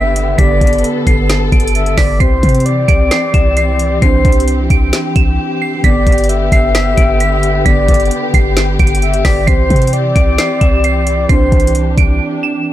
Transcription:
Already playing: 808-style bass G1, synth keys D3 B3 G4, string section D3 B3 G4, soft synth lead E5, synth bell B6, impact
0.16 closed hi-hat
0.36 808-style bass G1, synth keys D3 B3 G4, string section A4, soft synth lead D5, synth bell B6, kick, closed hi-hat
0.61 808-style bass G1, kick, closed hi-hat
0.67 closed hi-hat
0.73 closed hi-hat
0.78 closed hi-hat
0.84 closed hi-hat
1.07 808-style bass G1, synth bell C7, kick, closed hi-hat
1.30 snare, closed hi-hat
1.52 808-style bass G1, synth bell D7, kick, closed hi-hat
1.60 closed hi-hat
1.67 closed hi-hat
1.75 soft synth lead E5, closed hi-hat
1.86 closed hi-hat
1.98 808-style bass G1, soft synth lead D5, synth bell B6, kick, snare, open hi-hat
2.18 808-style bass C2, synth keys E3 C4 G4, string section E3 C4 G4, soft synth lead C5, synth bell C7, kick, closed hi-hat
2.43 808-style bass C3, kick, closed hi-hat
2.49 closed hi-hat
2.55 closed hi-hat
2.60 closed hi-hat
2.66 soft synth lead D5, closed hi-hat
2.88 808-style bass C2, synth bell D7, kick, closed hi-hat
3.11 synth bell C7, snare, closed hi-hat
3.34 808-style bass C2, synth bell E7, kick, closed hi-hat
3.57 synth bell C7, closed hi-hat
3.79 closed hi-hat
4.00 808-style bass C2, synth keys E3 C4 D4, soft synth lead C5, synth bell C7, kick, closed hi-hat
4.25 808-style bass C2, kick, closed hi-hat
4.32 closed hi-hat
4.40 closed hi-hat
4.48 closed hi-hat
4.70 808-style bass C2, synth bell D7, kick, closed hi-hat
4.93 snare, closed hi-hat
5.16 808-style bass C2, synth bell E7, kick, closed hi-hat
5.62 synth bell C7
5.82 808-style bass G1, synth keys D3 B3 G4, string section D3 B3, soft synth lead D5, synth bell B6, kick, closed hi-hat
6.07 808-style bass G1, kick, closed hi-hat
6.12 closed hi-hat
6.18 closed hi-hat
6.24 closed hi-hat
6.29 soft synth lead E5, closed hi-hat
6.52 808-style bass G1, synth bell C7, kick, closed hi-hat
6.75 synth bell B6, snare, closed hi-hat
6.97 808-style bass G1, synth bell D7, kick, closed hi-hat
7.20 synth bell B6, closed hi-hat
7.43 closed hi-hat
7.64 808-style bass G1, synth keys D3 B3 G4, soft synth lead D5, synth bell B6, kick, closed hi-hat
7.88 808-style bass G1, kick, closed hi-hat
7.94 closed hi-hat
8.00 closed hi-hat
8.05 closed hi-hat
8.11 closed hi-hat
8.34 808-style bass G1, synth bell C7, kick, closed hi-hat
8.57 snare, closed hi-hat
8.79 808-style bass G1, synth bell D7, kick, closed hi-hat
8.87 closed hi-hat
8.95 closed hi-hat
9.02 soft synth lead E5, closed hi-hat
9.14 closed hi-hat
9.25 808-style bass G1, soft synth lead D5, synth bell B6, kick, snare, open hi-hat
9.46 808-style bass C2, synth keys E3 C4 G4, string section E3 C4, soft synth lead C5, synth bell C7, kick, closed hi-hat
9.70 808-style bass C3, kick, closed hi-hat
9.76 closed hi-hat
9.82 closed hi-hat
9.87 closed hi-hat
9.93 soft synth lead D5, closed hi-hat
10.15 808-style bass C2, synth bell D7, kick, closed hi-hat
10.38 synth bell C7, snare, closed hi-hat
10.61 808-style bass C2, synth bell E7, kick, closed hi-hat
10.84 synth bell C7, closed hi-hat
11.07 closed hi-hat
11.28 808-style bass C2, synth keys E3 C4 D4, string section D4, soft synth lead C5, synth bell C7, kick, closed hi-hat
11.52 808-style bass C2, kick, closed hi-hat
11.60 closed hi-hat
11.67 closed hi-hat
11.75 closed hi-hat
11.98 808-style bass C2, synth bell D7, kick, closed hi-hat
12.43 synth bell E7

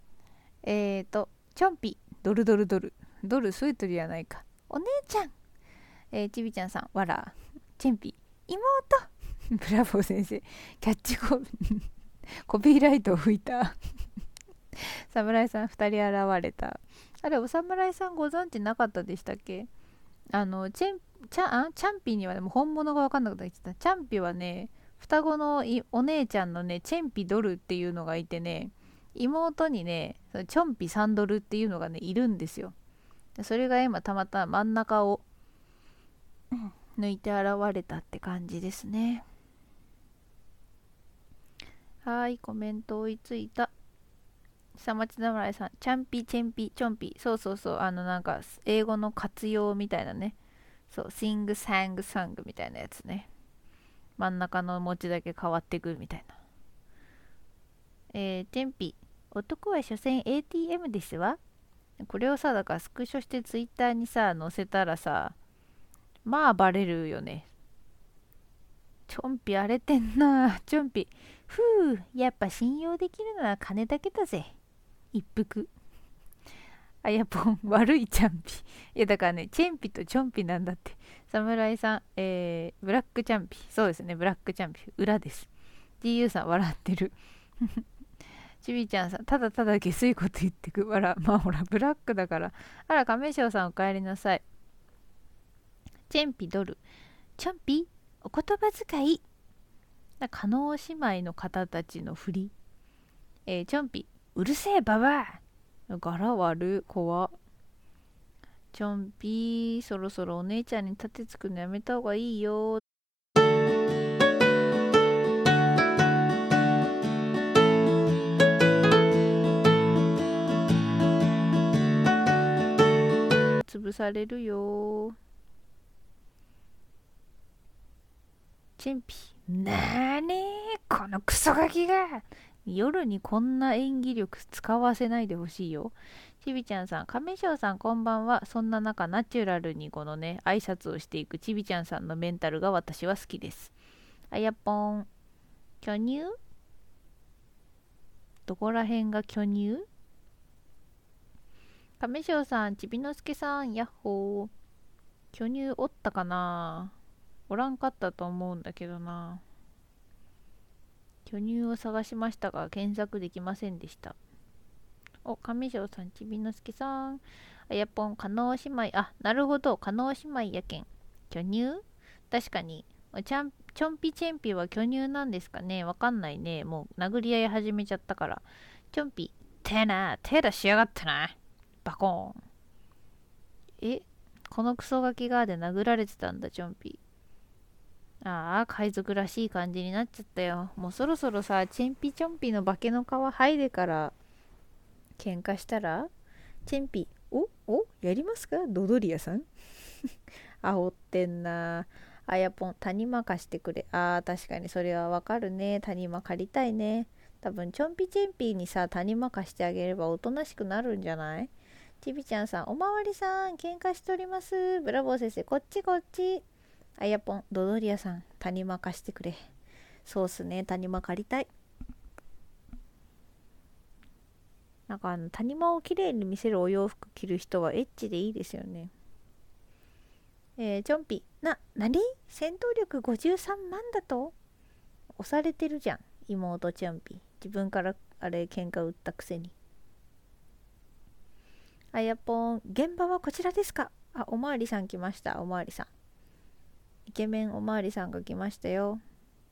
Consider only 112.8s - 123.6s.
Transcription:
113.36 steel-string acoustic guitar D3 A3 D4 F#4, koto A4
113.67 steel-string acoustic guitar A3 D4 F#4
113.88 steel-string acoustic guitar D3 A3 D4 F#4
114.20 steel-string acoustic guitar A3 D4 F#4, koto C#5
114.40 steel-string acoustic guitar D3 A3 D4 F#4, koto B4
114.72 steel-string acoustic guitar A3 D4 F#4
114.92 steel-string acoustic guitar D3 A3 D4 F#4, koto A4
115.24 steel-string acoustic guitar A3 D4 F#4
115.45 steel-string acoustic guitar D3 A3 D4 F#4, koto F#4
115.76 steel-string acoustic guitar A3 D4 F#4, koto E4
115.97 steel-string acoustic guitar D3 A3 D4 F#4, koto F#4
116.29 steel-string acoustic guitar A3 D4 F#4
116.50 steel-string acoustic guitar D3 A3 D4 F#4, koto F#4
116.82 steel-string acoustic guitar A3 D4 F#4
117.02 steel-string acoustic guitar D3 A3 D4 F#4
117.34 steel-string acoustic guitar A3 D4 F#4
117.55 steel-string acoustic guitar A2 E3 A3 C#4 E4, koto A4
117.86 steel-string acoustic guitar A3 C#4 E4
118.07 steel-string acoustic guitar E3 A3 C#4 E4
118.38 steel-string acoustic guitar A3 C#4 E4, koto C#5
118.59 steel-string acoustic guitar A2 E3 A3 C#4 E4, koto B4
118.83 koto G#4
118.91 steel-string acoustic guitar A3 C#4 E4, koto A4
119.11 steel-string acoustic guitar E3 A3 C#4 E4
119.44 steel-string acoustic guitar A3 C#4 E4
119.64 steel-string acoustic guitar A2 E3 A3 C#4 E4, koto A4
119.96 steel-string acoustic guitar A3 C#4 E4
120.16 steel-string acoustic guitar E3 A3 C#4 E4
120.47 steel-string acoustic guitar A3 C#4 E4
120.68 steel-string acoustic guitar A2 E3 A3 C#4 E4
121.00 steel-string acoustic guitar A3 C#4 E4
121.20 steel-string acoustic guitar E3 A3 C#4 E4
121.53 steel-string acoustic guitar A3 C#4 E4
121.73 steel-string acoustic guitar D3 A3 D4 F#4
122.04 steel-string acoustic guitar A3 D4 F#4, koto F#4
122.26 steel-string acoustic guitar D3 A3 D4 F#4, koto F#4
122.57 steel-string acoustic guitar A3 D4 F#4
122.78 steel-string acoustic guitar D3 A3 D4 F#4, koto A4
123.09 steel-string acoustic guitar A3 D4 F#4
123.30 steel-string acoustic guitar D3 A3 D4 F#4, koto B4

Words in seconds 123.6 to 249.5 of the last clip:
潰されるよ。チェンピ、なーねー、このクソガキが夜にこんな演技力使わせないでほしいよ。ちびちゃんさん、亀翔さんこんばんは。そんな中、ナチュラルにこのね、挨拶をしていくちびちゃんさんのメンタルが私は好きです。あやぽん、巨乳？どこら辺が巨乳？亀翔さん、ちびのすけさん、やっほー。巨乳おったかな？おらんかったと思うんだけどな。巨乳を探しましたが、検索できませんでした。お、上条さん、ちびのすけさん。あやぽん、加納姉妹。あ、なるほど、加納姉妹やけん。巨乳？確かに。ちゃんチョンピチェンピは巨乳なんですかねわかんないね。もう殴り合い始めちゃったから。チョンピ、手な、手出しやがったな。バコーン。え？このクソガキ側で殴られてたんだ、チョンピ。ああ、海賊らしい感じになっちゃったよ。もうそろそろさ、チェンピチョンピの化けの皮剥いでから喧嘩したらチェンピ、おおやりますか？ドドリアさん煽ってんな。あやぽん、谷間貸してくれ。ああ、確かにそれはわかるね。谷間借りたいね。多分、ちょんぴちんぴにさ、谷間貸してあげればおとなしくなるんじゃない？ちびちゃんさん、おまわりさん、喧嘩しております。ブラボー先生、こっちこっち。あやぽん、ドドリアさん、谷間貸してくれ。そうっすね、谷間借りたい。なんかあの、谷間をきれいに見せるお洋服着る人はエッチでいいですよね。えー、チョンピ、な、なに戦闘力53万だと？押されてるじゃん、妹チョンピ。自分からあれ喧嘩売ったくせに。あやぽん、現場はこちらですか？あ、おまわりさん来ました、おまわりさん。イケメンおまわりさんが来ましたよ。